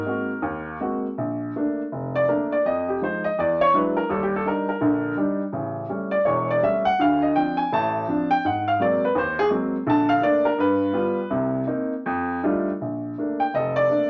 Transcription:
Already playing: D#4 A#4
0.06 G#3 A#3 C4 F#4
0.42 D#2
0.80 G#3 A#3 C4 F#4
1.18 A#1
1.56 A3 A#3 D4
1.92 F1
2.16 D5
2.28 A3 A#3 D4 A#4
2.52 D5
2.65 F2 D#5
2.89 G4
3.01 F3 G#3 D#4 C5
3.24 D#5
3.38 E2 D5
3.61 C#5
3.74 F#3 G#3 D4 E4 B4
3.97 A#4
4.10 D#2 G3 A4
4.23 G4
4.36 A4
4.45 G3 D4 D#4 A#4
4.69 A#4
4.81 A#1 D3
5.17 G3 D4 D#4
5.53 A1 C#3
5.89 G3 A3 C#4
6.11 D5
6.25 E1 E2 C#5
6.51 D5
6.62 G3 A3 C#4 E5
6.85 F#5
6.99 D2 D3 F5
7.22 D#5
7.36 F3 C4 D4 G5
7.57 G#5
7.72 A1 A2 A5
8.08 F3 C4 D4
8.31 G5
8.45 G#2 F#5
8.68 F5
8.80 F#3 G#3 A#3 C4 D5
9.05 B4
9.15 D#2 C5
9.39 G#4
9.50 F#3 G#3 A#3 C4
9.86 A#1 D3 A5
10.09 F5
10.22 A3 A#3 D4 D5
10.45 A#4
10.58 G2 B4
10.93 G3 B3 F4
11.30 C2 C3
11.67 A#3 C4 D#4
12.06 F2
12.43 G3 A3 D4 D#4 F4
12.81 A#1
13.18 A3 A#3 D4
13.40 G5
13.54 F1 A4 D#5
13.76 D5
13.90 A3 A#3 D4

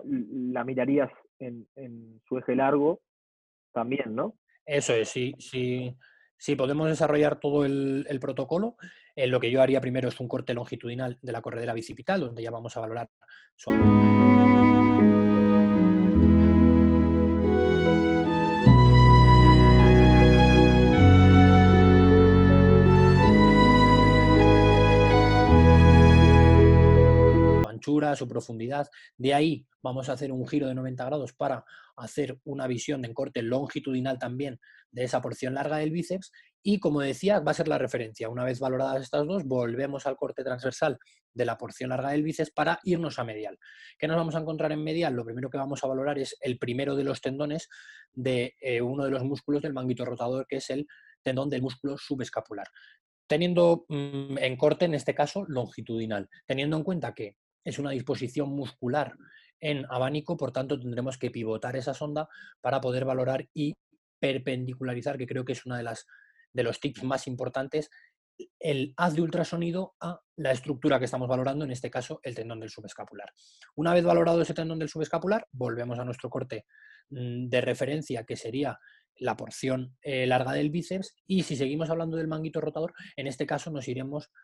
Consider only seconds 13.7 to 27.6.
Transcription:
Already playing: A3 C#4 E4 F#4 A4
13.81 G#2 G#3 B3 D#4 B4
14.19 B3 C#4
14.58 D#4
14.98 G#3 G#4
15.36 B4
15.75 F#3 D#4
16.14 E2 E3 G#3 E4
16.57 B3
17.01 E4
17.44 F#4 G#4 F#5
17.85 E4 B4
18.26 D#4 E4 A5
18.64 B1 D#3 D#4 F#4 B4 B5
19.05 B3
19.44 D#4
19.82 F#4 G#5
20.20 B4
20.58 D#4
20.96 F#1 F#2 C#3 C#4 A4 F#5
21.34 C#4
21.73 F#4
22.11 A4
22.49 C#5
22.86 F#4 A5
23.23 G#1 G#2 D#3 D#4 G#4 B4 B5
23.61 B3
24.00 D#4
24.36 G#4 G#5
24.75 B4
25.10 D#4 F#5
25.47 E1 E2 E3 E4 G#5
25.86 B3
26.21 E4
26.59 G#4
26.96 B4
27.33 E4

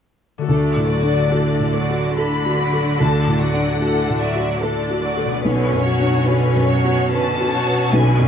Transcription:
0.38 D3 A3 F#4
0.44 A4 D5
0.48 D2 D3 A3 D4 A4
0.76 A2
0.89 F#3 A3 F#4 D5
1.03 D4
1.31 A3 D4 F#4 A4
1.59 A2
1.73 F#3 A3 F#4 D5
1.90 F#4
2.17 A3 D4 A4 B5
2.46 F#4
2.59 F#3 A3 F#4 D5
2.73 A4
2.99 D2 A3 D4 A4 A5
3.27 A2
3.39 F#3 A3 F#4 D5 F#5
3.54 D4
3.80 A3 D4 F#4 A4
4.09 A2
4.20 F#3 A3 F#4 D5 E5
4.36 F#4
4.61 A3 D4 A4 D5
4.90 F#4
5.02 F#3 A3 F#4 D5
5.17 A4
5.26 B2
5.30 B3
5.35 F#4
5.39 C#4 B4
5.44 B1 B2 D3 C#4 C#5
5.72 F#2
5.84 F#3 C#4 F#4 C#5
5.99 D4
6.26 D3 C#4 F#4 B4
6.55 F#2
6.69 F#3 C#4 F#4 C#5
6.85 F#4
7.12 D3 C#4 B4 A5
7.41 F#4
7.52 F#3 C#4 F#4 C#5
7.67 B4
7.93 B1 D3 C#4 B4 G#5
8.20 F#2

